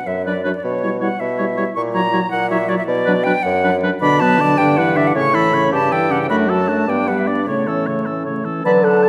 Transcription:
0.07 0.54 F#2 medium
0.07 0.25 E5 medium
0.26 0.33 F#3 medium
0.26 0.34 D4 soft
0.26 0.33 B4 soft
0.26 0.44 D5 medium
0.44 0.52 F#3 medium
0.44 0.52 D4 medium
0.44 0.51 B4 medium
0.44 0.49 C#5 medium
0.55 0.65 D5 medium
0.63 1.11 B2 medium
0.63 1.00 C#5 medium
0.82 0.90 G3 medium
0.82 0.90 E4 medium
0.82 0.89 C#5 medium
1.01 1.08 G3 medium
1.01 1.08 E4 medium
1.01 1.08 C#5 medium
1.01 1.21 F#5 medium
1.20 1.67 B2 medium
1.20 1.75 E5 medium
1.38 1.46 G3 medium
1.38 1.47 E4 soft
1.38 1.45 C#5 medium
1.58 1.64 G3 medium
1.58 1.65 E4 medium
1.58 1.64 C#5 medium
1.75 2.23 A#2 medium
1.75 1.81 C#6 medium
1.94 2.01 F#3 medium
1.94 2.02 E4 medium
1.94 2.01 C#5 medium
1.94 2.30 A#5 medium
2.13 2.20 F#3 medium
2.13 2.20 E4 medium
2.13 2.20 C#5 medium
2.31 2.80 A#2 medium
2.31 2.50 F#5 loud
2.50 2.57 F#3 medium
2.50 2.58 E4 medium
2.50 2.58 C#5 medium
2.50 2.70 E5 loud
2.69 2.76 F#3 medium
2.69 2.77 E4 medium
2.69 2.76 C#5 medium
2.69 2.77 D5 loud
2.78 2.86 E5 medium
2.86 3.36 B2 medium
2.86 3.25 D5 loud
3.06 3.14 F#3 medium
3.06 3.15 D4 medium
3.06 3.13 B4 medium
3.24 3.33 F#3 medium
3.24 3.33 D4 medium
3.24 3.33 B4 medium
3.24 3.44 G5 loud
3.43 3.92 F#2 medium
3.43 3.75 F#5 loud
3.64 3.71 F#3 medium
3.64 3.71 D4 medium
3.64 3.71 B4 medium
3.83 3.90 F#3 medium
3.83 3.90 D4 medium
3.83 3.90 B4 medium
4.01 4.55 B2 medium
4.01 4.22 D3 medium
4.01 4.23 D4 medium
4.01 4.23 D5 medium
4.01 4.21 B5 loud
4.20 4.41 F#3 medium
4.20 4.41 B3 medium
4.20 4.43 B4 medium
4.20 4.59 A5 loud
4.39 4.58 D3 medium
4.39 4.58 D4 medium
4.39 4.58 D5 medium
4.58 5.14 G2 medium
4.58 4.79 D3 medium
4.58 4.80 D4 medium
4.58 4.80 D5 medium
4.58 4.79 G5 loud
4.77 4.98 E3 medium
4.77 4.99 E4 medium
4.77 4.99 B4 medium
4.77 4.98 F#5 loud
4.96 5.15 D3 medium
4.96 5.15 D4 medium
4.96 5.15 D5 medium
4.96 5.09 E5 loud
5.07 5.16 F#5 loud
5.15 5.74 A2 medium
5.15 5.37 C#3 medium
5.15 5.36 C#4 medium
5.15 5.36 C#5 medium
5.15 5.36 C#6 loud
5.34 5.55 E3 medium
5.34 5.55 E4 medium
5.34 5.56 A4 medium
5.34 5.73 B5 loud
5.53 5.71 C#3 medium
5.53 5.72 C#4 medium
5.53 5.72 C#5 medium
5.72 6.31 G2 medium
5.72 5.93 C#3 medium
5.72 5.93 C#4 medium
5.72 5.94 G4 medium
5.72 5.94 A5 loud
5.92 6.12 E3 medium
5.92 6.11 E4 medium
5.92 6.12 A4 medium
5.92 6.13 G5 loud
6.10 6.30 C#3 medium
6.10 6.29 C#4 medium
6.10 6.29 G4 medium
6.10 6.21 F#5 loud
6.22 6.26 G5 medium
6.29 6.88 F#2 medium
6.29 6.50 A3 medium
6.29 6.51 D4 medium
6.29 6.51 F#4 medium
6.29 6.36 B5 loud
6.48 6.70 F#3 medium
6.48 6.70 F#4 medium
6.48 6.70 A4 medium
6.48 6.91 A5 medium
6.69 6.88 A3 medium
6.69 6.88 D4 medium
6.69 6.87 F#4 medium
6.88 7.46 G2 medium
6.88 7.10 B3 medium
6.88 7.10 D4 medium
6.88 7.09 D5 soft
6.88 7.09 G5 medium
7.08 7.30 G3 soft
7.08 7.30 B3 soft
7.08 7.29 B4 soft
7.08 7.20 F#5 medium
7.18 7.29 E5 medium
7.27 7.47 B3 soft
7.27 7.47 D4 soft
7.27 7.47 D5 soft
7.27 7.48 D5 medium
7.47 8.44 A2 medium
7.47 7.69 C#3 medium
7.47 7.69 A3 medium
7.47 8.06 C#5 medium
7.47 7.69 C#5 medium
7.67 7.89 E3 soft
7.67 7.89 C#4 soft
7.67 7.88 A4 soft
7.87 8.08 C#3 soft
7.87 8.09 A3 soft
7.87 8.08 C#5 soft
8.06 8.25 E3 soft
8.06 8.26 C#4 soft
8.06 8.25 A4 soft
8.26 8.47 C#3 soft
8.26 8.48 A3 soft
8.26 8.47 C#5 soft
8.45 8.64 E3 soft
8.45 8.65 C#4 soft
8.45 8.65 A4 soft
8.65 9.08 D3 medium
8.65 9.08 F#3 medium
8.65 8.85 B4 medium
8.65 8.86 A5 medium
8.65 8.71 B5 medium
8.83 9.08 A4 medium
8.83 9.05 F#5 medium
8.83 9.08 A5 medium
9.03 9.08 A5 medium

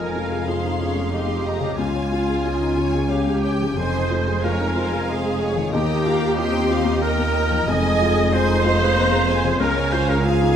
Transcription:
0.00 1.74 F1 soft
0.00 1.74 F2 soft
0.00 1.75 F2 medium
0.00 3.53 F3 soft
0.00 3.66 G#3 soft
0.00 1.74 D#4 soft
0.00 0.43 F4 medium
0.00 1.67 F4 soft
0.00 0.48 A#4 medium
0.00 0.49 A#4 medium
0.00 0.24 D#5 soft
0.00 1.75 F5 medium
0.00 0.44 G#5 soft
0.15 0.41 F4 soft
0.31 0.58 G#4 soft
0.46 0.80 C4 medium
0.46 0.74 F4 soft
0.46 1.13 G#4 medium
0.46 0.80 C5 medium
0.46 1.12 C6 soft
0.64 0.81 D#4 soft
0.80 1.13 C#4 medium
0.80 1.07 F4 soft
0.80 1.12 C#5 medium
0.95 1.22 G#3 soft
1.10 1.44 D#4 medium
1.10 1.78 G4 medium
1.10 1.77 G4 medium
1.10 1.38 D#5 soft
1.10 1.78 D#5 soft
1.10 1.45 C6 medium
1.27 1.55 G#3 soft
1.44 1.78 C4 medium
1.44 1.72 D#5 soft
1.44 1.78 A#5 medium
1.60 3.71 C#3 soft
1.60 1.78 G#4 soft
1.64 3.73 C#4 soft
1.69 3.68 F4 soft
1.77 3.73 C#2 medium
1.77 3.74 C#2 soft
1.77 3.74 C#2 medium
1.77 3.73 C#4 medium
1.77 3.11 F4 medium
1.77 3.10 F4 medium
1.77 2.09 F5 medium
1.77 3.77 G#5 medium
1.77 2.42 G#5 medium
1.95 2.21 C#5 soft
2.10 2.38 F4 soft
2.10 2.43 F5 medium
2.28 2.54 G#4 soft
2.44 2.71 F4 soft
2.44 2.77 D#5 medium
2.44 3.09 G#5 medium
2.61 2.77 D#4 soft
2.76 3.03 F4 soft
2.76 3.10 C#5 medium
2.94 3.21 G#3 soft
3.09 3.78 G4 medium
3.09 3.37 C#5 soft
3.09 3.44 F5 medium
3.26 3.54 G#3 soft
3.44 3.71 C#5 soft
3.44 3.77 G5 medium
3.60 7.49 F3 soft
3.60 3.78 G#4 soft
3.64 5.58 D#4 soft
3.69 5.62 F4 soft
3.73 5.68 F2 medium
3.73 4.09 C4 medium
3.73 5.73 G#4 soft
3.77 5.69 F1 medium
3.77 5.69 F2 medium
3.77 4.42 C5 medium
3.77 4.45 C5 medium
3.77 4.10 D#5 medium
3.77 4.10 G#5 medium
3.77 5.69 G#5 medium
3.94 4.20 D#5 soft
4.10 5.73 G#3 medium
4.10 4.36 F4 soft
4.10 4.43 D#5 medium
4.26 4.52 G#4 soft
4.42 4.69 F4 soft
4.42 5.08 A#4 medium
4.42 5.09 A#4 medium
4.42 4.75 C#5 medium
4.42 5.73 F5 medium
4.60 4.76 D#4 soft
4.75 5.01 F4 soft
4.75 5.06 C5 medium
4.91 5.18 G#3 soft
5.07 5.50 G#4 medium
5.07 5.73 G#4 medium
5.07 5.39 C5 medium
5.07 5.33 D#5 soft
5.23 5.50 G#3 soft
5.40 5.73 C#5 medium
5.40 5.66 D#5 soft
5.55 7.62 D#3 medium
5.55 5.73 G#4 soft
5.59 7.53 D#4 soft
5.63 7.58 F4 soft
5.68 7.69 A#4 soft
5.72 7.65 D#2 medium
5.72 6.36 A#3 medium
5.72 7.04 G4 medium
5.72 7.00 G4 medium
5.72 6.05 D#5 medium
5.72 6.36 G5 medium
5.72 6.36 A#5 medium
5.89 6.15 D#5 medium
6.05 6.31 F4 medium
6.05 6.38 F5 medium
6.22 6.48 A#4 soft
6.37 7.02 C4 medium
6.37 6.63 F4 medium
6.37 8.30 D#5 medium
6.37 6.70 G5 medium
6.37 7.02 C6 medium
6.53 6.69 D#4 soft
6.69 6.95 F4 soft
6.69 7.03 F5 medium
6.84 7.11 A#3 soft
7.01 7.51 A#3 medium
7.01 7.67 A#4 medium
7.01 7.69 A#4 medium
7.01 7.28 D#5 medium
7.01 7.67 G5 medium
7.01 7.68 A#5 medium
7.17 7.45 A#3 soft
7.34 7.62 D#5 medium
7.50 10.55 F3 medium
7.50 7.69 A#4 medium
7.54 9.56 D#4 medium
7.59 9.51 F4 medium
7.64 10.55 G#4 medium
7.64 8.35 D#5 medium
7.68 9.57 F1 medium
7.68 9.57 F2 medium
7.68 8.94 G#3 medium
7.68 8.32 D#5 loud
7.68 8.30 G#5 medium
7.68 8.33 G#5 medium
7.84 8.10 D#5 medium
8.01 8.27 F4 medium
8.17 8.43 G#4 medium
8.31 8.58 F4 medium
8.31 9.61 C5 loud
8.31 9.59 C5 medium
8.31 8.95 D#5 medium
8.31 8.64 G#5 medium
8.31 8.96 C6 medium
8.48 8.65 D#4 soft
8.64 8.90 F4 medium
8.64 9.58 F5 medium
8.81 9.06 G#3 soft
8.95 9.29 A#3 medium
8.95 9.60 C5 medium
8.95 9.22 D#5 medium
8.95 9.29 A#5 medium
9.11 9.38 G#3 medium
9.27 9.61 C4 medium
9.27 9.54 D#5 medium
9.27 9.59 G#5 medium
9.43 10.55 C#3 medium
9.43 9.60 G#4 medium
9.47 10.55 C#4 medium
9.52 10.55 F4 medium
9.56 10.55 C#2 medium
9.56 9.94 A#4 medium
9.56 10.55 C#5 medium
9.56 10.23 C#5 medium
9.56 10.23 F5 medium
9.56 10.23 G#5 medium
9.60 10.55 C#2 medium
9.60 10.24 C#4 medium
9.60 9.93 A#4 loud
9.76 10.02 C#5 medium
9.92 10.18 F4 medium
9.92 10.11 C5 medium
9.92 10.09 C5 medium
10.09 10.35 G#4 medium
10.09 10.26 A#4 medium
10.09 10.25 A#4 medium
10.24 10.55 F4 medium
10.24 10.51 F4 medium
10.24 10.55 G#4 medium
10.24 10.55 F5 medium
10.24 10.55 G#5 medium
10.41 10.55 D#4 soft

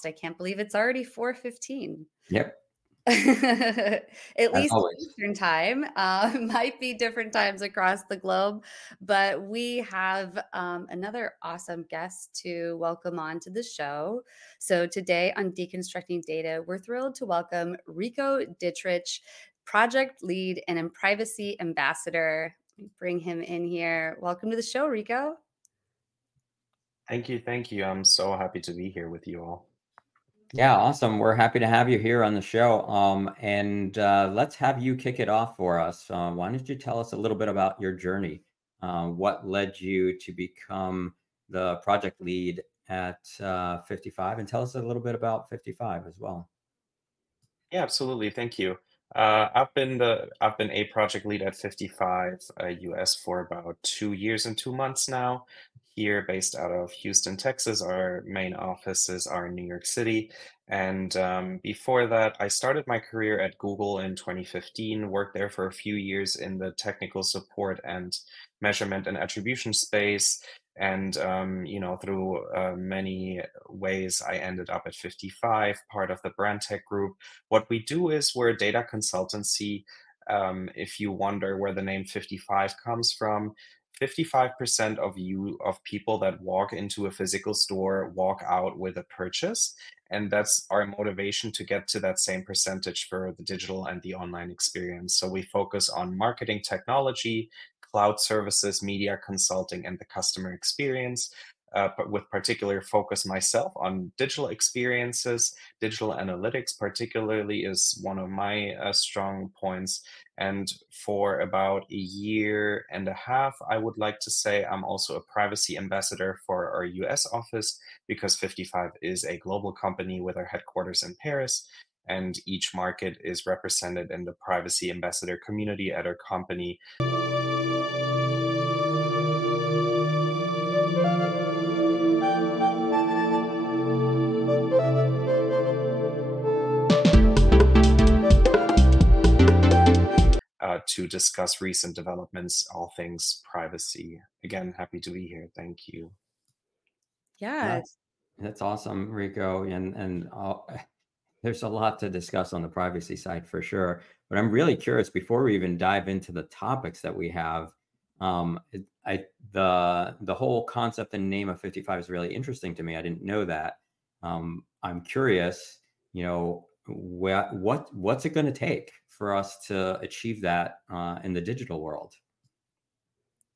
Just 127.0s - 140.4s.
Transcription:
127.00 127.76 C3 medium
127.00 127.76 E4 medium
127.00 136.02 D5 medium
127.00 136.19 D5 medium
127.00 136.19 D6 medium
127.75 129.63 D#3 medium
128.21 129.63 F4 medium
129.63 131.51 F3 medium
130.16 135.26 E4 medium
130.25 136.02 A4 medium
130.72 130.80 D5 medium
130.96 131.02 C5 medium
131.04 131.14 F5 medium
131.19 131.24 F5 medium
131.51 134.02 A#3 medium
132.21 132.35 G5 medium
132.60 132.67 G5 medium
132.92 133.01 A5 medium
133.07 133.12 A5 medium
133.15 135.26 C3 medium
133.15 133.25 A5 medium
133.30 133.35 A5 medium
134.47 134.55 D5 medium
134.71 134.77 C5 medium
134.79 134.89 E5 medium
134.94 134.99 E5 medium
135.26 135.40 C5 medium
135.49 135.59 C5 medium
135.64 135.70 C5 medium
136.43 136.88 A4 medium
136.90 137.00 D5 medium
136.90 snare medium
137.05 137.10 D5 medium
137.05 snare medium
137.13 137.25 F1 loud
137.13 137.46 A3 loud
137.13 139.01 E4 medium
137.13 137.46 E4 medium
137.13 140.39 G4 medium
137.13 137.46 G4 loud
137.13 140.39 G5 medium
137.13 kick loud
137.13 closed hi-hat medium
137.37 137.49 F1 medium
137.37 cross-stick medium
137.37 open hi-hat loud
137.52 138.17 C2 medium
137.52 137.57 A3 medium
137.52 137.57 E4 medium
137.52 137.57 G4 loud
137.60 cross-stick loud
137.60 closed hi-hat medium
137.75 137.95 A3 medium
137.75 137.95 E4 medium
137.75 137.95 G4 loud
137.83 open hi-hat loud
137.99 139.00 A3 medium
137.99 139.00 E4 medium
137.99 139.00 G4 loud
137.99 140.39 D5 medium
137.99 kick medium
137.99 closed hi-hat medium
138.07 closed hi-hat medium
138.22 138.30 D5 medium
138.30 138.42 F1 medium
138.30 kick loud
138.30 open hi-hat loud
138.45 138.52 C5 medium
138.45 closed hi-hat medium
138.45 high bongo medium
138.54 138.64 F5 medium
138.54 cross-stick loud
138.69 138.74 F5 medium
138.69 closed hi-hat medium
138.69 high bongo medium
138.77 138.97 C2 medium
138.77 open hi-hat loud
138.92 closed hi-hat soft
139.01 139.12 A#1 loud
139.01 140.39 F4 medium
139.01 kick loud
139.01 closed hi-hat medium
139.24 139.36 A#1 medium
139.24 cross-stick medium
139.24 open hi-hat loud
139.39 140.04 F2 medium
139.39 139.59 C4 medium
139.39 139.59 D4 medium
139.39 139.59 G4 medium
139.48 cross-stick loud
139.48 closed hi-hat medium
139.63 139.68 C4 medium
139.63 139.68 D4 medium
139.63 139.68 A4 medium
139.71 139.85 G5 loud
139.71 open hi-hat loud
139.71 high bongo medium
139.75 140.39 A#4 loud
139.86 139.91 C4 medium
139.86 139.91 D4 medium
139.86 139.91 A4 medium
139.86 closed hi-hat medium
139.95 closed hi-hat medium
140.10 140.17 G5 medium
140.18 140.30 A#1 medium
140.18 kick loud
140.18 open hi-hat loud
140.33 closed hi-hat medium

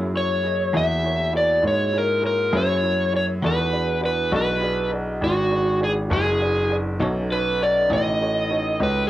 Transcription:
0.00 0.70 F#2 medium
0.00 3.39 A#3 medium
0.00 3.39 E4 medium
0.00 3.39 F#4 medium
0.00 3.39 G#4 medium
0.13 0.36 E4 medium
0.13 0.36 G#4 soft
0.13 0.36 A#4 soft
0.13 0.37 C#5 medium
0.17 0.77 C#5 medium
0.43 0.66 E4 medium
0.43 0.66 G#4 medium
0.43 0.66 A#4 soft
0.43 0.67 D#5 medium
0.73 1.60 E2 medium
0.73 0.92 F#3 medium
0.73 0.92 A#3 medium
0.73 0.95 E4 medium
0.73 0.92 E4 medium
0.73 0.96 G#4 soft
0.73 0.92 G#4 medium
0.73 0.96 A#4 soft
0.73 0.97 E5 medium
0.77 1.37 E5 loud
1.04 1.26 E4 medium
1.04 1.26 G#4 medium
1.04 1.26 A#4 medium
1.04 1.27 C#5 medium
1.33 1.55 E4 medium
1.33 1.56 G#4 medium
1.33 1.56 A#4 soft
1.33 1.56 C#5 medium
1.37 1.66 D5 medium
1.61 2.50 G#2 medium
1.61 1.85 E4 medium
1.61 1.85 G#4 soft
1.61 1.85 A#4 soft
1.61 1.86 C#5 medium
1.68 1.96 C#5 medium
1.92 2.15 E4 medium
1.92 2.15 G#4 soft
1.92 2.15 A#4 soft
1.92 2.16 C#5 medium
1.98 2.25 A#4 medium
2.21 2.44 E4 medium
2.21 2.45 G#4 medium
2.21 2.45 A#4 medium
2.21 2.46 C#5 medium
2.27 2.55 A#4 medium
2.51 3.40 F#2 loud
2.51 2.72 F#3 soft
2.51 2.71 A#3 medium
2.51 2.75 E4 medium
2.51 2.71 E4 medium
2.51 2.75 G#4 medium
2.51 2.71 G#4 medium
2.51 2.75 A#4 medium
2.51 2.76 C#5 medium
2.57 3.15 C#5 loud
2.82 3.05 E4 medium
2.82 3.05 G#4 soft
2.82 3.06 A#4 soft
2.82 3.06 C#5 medium
3.12 3.35 E4 medium
3.12 3.35 G#4 soft
3.12 3.36 A#4 soft
3.12 3.36 C#5 medium
3.16 3.24 C#5 medium
3.41 4.29 E2 medium
3.41 3.60 E3 medium
3.41 3.61 G#3 medium
3.41 3.61 D4 medium
3.41 3.73 D#4 medium
3.41 3.73 F4 medium
3.41 3.64 F#4 medium
3.41 3.61 F#4 medium
3.41 3.73 G4 medium
3.41 3.65 G#4 medium
3.41 3.73 A4 medium
3.41 3.65 B4 medium
3.41 3.66 D5 medium
3.46 4.00 B4 medium
3.71 6.98 D4 medium
3.71 6.98 E4 medium
3.71 3.94 F#4 medium
3.71 6.98 F#4 medium
3.71 3.95 G#4 soft
3.71 6.98 G#4 medium
3.71 3.95 B4 soft
3.71 3.95 D5 medium
4.01 4.24 F#4 medium
4.01 4.24 G#4 medium
4.01 4.24 B4 soft
4.01 4.25 D5 medium
4.05 4.32 B4 medium
4.31 5.19 B1 medium
4.31 4.51 E3 medium
4.31 4.51 G#3 medium
4.31 4.50 D4 medium
4.31 4.54 F#4 medium
4.31 4.50 F#4 medium
4.31 4.54 G#4 medium
4.31 4.55 B4 soft
4.31 4.55 D5 medium
4.36 4.90 B4 medium
4.61 4.84 F#4 medium
4.61 4.84 G#4 medium
4.61 4.84 B4 medium
4.61 4.85 D5 medium
4.90 5.13 F#4 medium
4.90 5.14 G#4 soft
4.90 5.14 B4 medium
4.90 5.15 D5 medium
5.21 6.08 G#1 medium
5.21 5.43 F#4 medium
5.21 5.84 F#4 medium
5.21 5.44 G#4 medium
5.21 5.44 B4 medium
5.21 5.44 D5 medium
5.50 5.73 F#4 medium
5.50 5.73 G#4 soft
5.50 5.74 B4 medium
5.50 5.74 D5 medium
5.79 6.03 F#4 medium
5.79 6.03 G#4 soft
5.79 6.04 B4 soft
5.79 6.04 D5 medium
5.84 5.92 G#4 loud
6.09 6.98 F#1 medium
6.09 6.30 E3 medium
6.09 6.30 G#3 medium
6.09 6.29 D4 medium
6.09 6.33 F#4 medium
6.09 6.29 F#4 medium
6.09 6.33 G#4 medium
6.09 6.75 G#4 loud
6.09 6.33 B4 medium
6.09 6.34 D5 medium
6.39 6.63 F#4 medium
6.39 6.63 G#4 medium
6.39 6.64 B4 soft
6.39 6.64 D5 medium
6.70 6.93 F#4 medium
6.70 6.93 G#4 medium
6.70 6.93 B4 medium
6.70 6.94 D5 medium
7.00 7.87 B1 medium
7.00 7.19 B2 medium
7.00 7.19 D#3 medium
7.00 7.19 A3 medium
7.00 9.09 C#4 medium
7.00 7.19 C#4 medium
7.00 7.23 D#4 medium
7.00 9.09 D#4 medium
7.00 7.23 F#4 medium
7.00 9.09 A4 medium
7.00 7.24 A4 medium
7.00 9.09 B4 medium
7.00 7.24 C#5 medium
7.30 7.53 D#4 medium
7.30 7.53 F#4 soft
7.30 7.53 A4 soft
7.30 7.62 B4 medium
7.30 7.54 C#5 medium
7.60 7.83 D#4 medium
7.60 7.83 F#4 soft
7.60 7.83 A4 medium
7.60 7.84 C#5 medium
7.60 7.92 D5 medium
7.89 8.77 A1 medium
7.89 8.09 B2 medium
7.89 8.09 D#3 medium
7.89 8.08 A3 medium
7.89 8.08 C#4 medium
7.89 8.12 D#4 medium
7.89 8.12 F#4 soft
7.89 8.13 A4 medium
7.89 8.13 C#5 medium
7.93 8.83 D#5 loud
8.20 8.43 D#4 medium
8.20 8.43 F#4 medium
8.20 8.43 A4 medium
8.20 8.44 C#5 medium
8.49 8.72 D#4 medium
8.49 8.72 F#4 medium
8.49 8.73 A4 soft
8.49 8.73 C#5 medium
8.79 9.09 C#2 medium
8.79 9.02 D#4 medium
8.79 9.02 F#4 soft
8.79 9.02 A4 soft
8.79 9.03 C#5 medium
8.83 9.05 B4 medium

